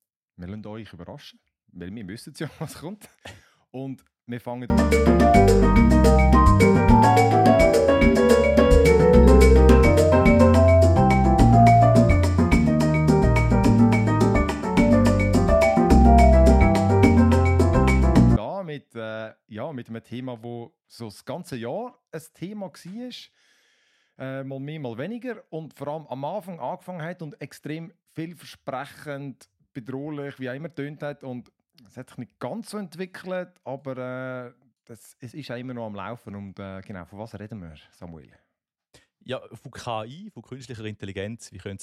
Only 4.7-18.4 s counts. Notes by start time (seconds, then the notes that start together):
Already playing: D2
4.78 D3 D4 D5, cowbell, high conga, maracas
4.92 D5, cowbell, high conga, claves, maracas
5.06 F3 F4 G#4, cowbell, maracas
5.20 D3 D4 D5 F5, cowbell, high conga, maracas
5.34 G1 G3 G4 B4, cowbell, claves, maracas
5.48 cowbell, high conga, maracas
5.62 D#3 D#4 D#5, high conga, maracas
5.76 C2, cowbell, high conga, claves, maracas
5.90 D#3 D#4 D#5, high conga, maracas
6.04 D#3 D#4 D#5 G5, cowbell, high conga, maracas
6.19 high conga, claves, maracas
6.33 D#3 D#4 D#5 C6, cowbell, high conga, maracas
6.46 G2, high conga, maracas
6.60 G3 G4 A#4, cowbell, high conga, low conga, claves, maracas
6.75 G3 G4 A#4, high conga, low conga, maracas
6.88 A2 G3 G4 A#4 A5, cowbell, high conga, maracas
7.02 C#3 C#4 C#5 F#5, cowbell, maracas
7.17 G5, cowbell, high conga, claves, maracas
7.31 E3 E4 G4 F#5, cowbell, high conga, maracas
7.45 C#3 C#4 C#5 E5, cowbell, high conga, maracas
7.59 E2 E3 E4 G4 D5, cowbell, claves, maracas
7.74 C#5, cowbell, high conga, maracas
7.87 C#3 C#4 E4 C#5, high conga, maracas
8.01 D2 G4, cowbell, high conga, claves, maracas
8.15 C#3 C#4 B4 C#5, high conga, maracas
8.29 C#3 C#4 C#5, cowbell, high conga, maracas
8.43 D5, high conga, claves, maracas
8.57 C#3 C#4 B4 C#5, cowbell, high conga, maracas
8.71 D2 A#4, high conga, maracas
8.85 F#3 F#4 A4, cowbell, high conga, low conga, claves, maracas
8.99 F#3 F#4 A4 B4, high conga, low conga, maracas
9.13 C2 F#3 F#4 A4, cowbell, high conga, maracas
9.23 G#4, high conga, maracas
9.27 C3 C4 C5, cowbell
9.33 A4
9.41 A#4, cowbell, high conga, claves, maracas
9.55 D#3 D#4 G4, cowbell, high conga, maracas
9.69 C3 C4 C5, cowbell, high conga, maracas
9.83 F2 D#3 D#4 F4 D5, cowbell, claves, maracas
9.97 D#5, cowbell, high conga, maracas
10.11 C3 C4 C5, high conga, maracas
10.25 F2 D5, cowbell, high conga, claves, maracas
10.40 C3 C4 C5, high conga, maracas
10.54 C3 C4 C5 E5, high bongo, high conga, maracas
10.68 high bongo, high conga, claves, maracas
10.82 E3 E4 F4, high bongo, high conga, maracas
10.96 C2 C3 C4 C5 G5, high bongo, high conga, maracas
11.10 high bongo, high conga, claves, maracas
11.24 E3 E4 F4 G5, high bongo, high conga, maracas
11.38 A#1, high bongo, low bongo, high conga, maracas
11.53 F3 F4 G#4 F5, high conga, maracas
11.66 high bongo, claves, maracas
11.81 D3 D4 D5 E5, high bongo, high conga, maracas
11.95 F3 F4 G#4 D5, high bongo, high conga, maracas
12.09 F2 D3 D4 D5, high conga, claves, maracas
12.23 high bongo, high conga, maracas
12.38 F3 F4 G#4, high bongo, high conga, maracas
12.51 D#2, high bongo, low bongo, high conga, claves, maracas
12.66 D#3 D#4 D#5, high bongo, high conga, maracas
12.80 D#3 D#4 D#5, high bongo, high conga, maracas
12.94 high bongo, high conga, claves, maracas
13.08 G3 G4 A#4, high bongo, high conga, maracas
13.22 A#1 D#3 D#4 D#5, high bongo, maracas
13.36 high bongo, high conga, claves, maracas
13.50 G3 G4 A#4, high bongo, high conga, maracas
13.64 A1, high bongo, low bongo, high conga, maracas
13.78 G3 G4 A4, high conga, maracas
13.92 high bongo, high conga, claves, maracas
14.06 D#3 D#4 D#5, high bongo, maracas
14.21 G3 G4 A4, high bongo, high conga, maracas
14.34 D2 D3 D4 D5, high conga, claves, maracas
14.49 high bongo, high conga, maracas
14.63 F#3 F#4 A4, high bongo, high conga, maracas
14.77 G1 D5, high bongo, low bongo, high conga, claves, maracas
14.91 D3 D4 C5 D5, high bongo, high conga, maracas
15.05 D3 D4 D5, high bongo, high conga, maracas
15.19 high bongo, high conga, claves, maracas
15.33 F3 F4 G4, high bongo, high conga, maracas
15.48 D2 D3 D4 D5 E5, high bongo, high conga, maracas
15.61 G5, high bongo, high conga, claves, maracas
15.76 F3 F4 G4, high bongo, high conga, maracas
15.90 C2 G5, high bongo, low bongo, high conga, maracas
16.04 G3 G4 A#4 F5, high conga, maracas
16.18 E5, high bongo, high conga, claves, maracas
16.32 E3 E4 E5, high bongo, high conga, maracas
16.46 G3 G4 A#4 G5, high bongo, high conga, maracas
16.61 G2 E3 E4 E5, claves, maracas
16.75 high bongo, high conga, maracas
16.89 G3 G4 A#4, high bongo, high conga, maracas
17.03 F2, high bongo, low bongo, high conga, claves, maracas
17.17 C3 C4 C5, high bongo, high conga, maracas
17.31 C3 C4 C5, high bongo, maracas
17.45 high bongo, high conga, claves, maracas
17.59 E3 E4 F4, high bongo, high conga, maracas
17.73 C2 C3 C4 C5, high bongo, high conga, maracas
17.88 high bongo, high conga, claves, maracas
18.01 E3 E4 F4, high bongo, high conga, maracas
18.15 B1, high bongo, low bongo, high conga, maracas
18.29 D3 D4 F4, high conga, maracas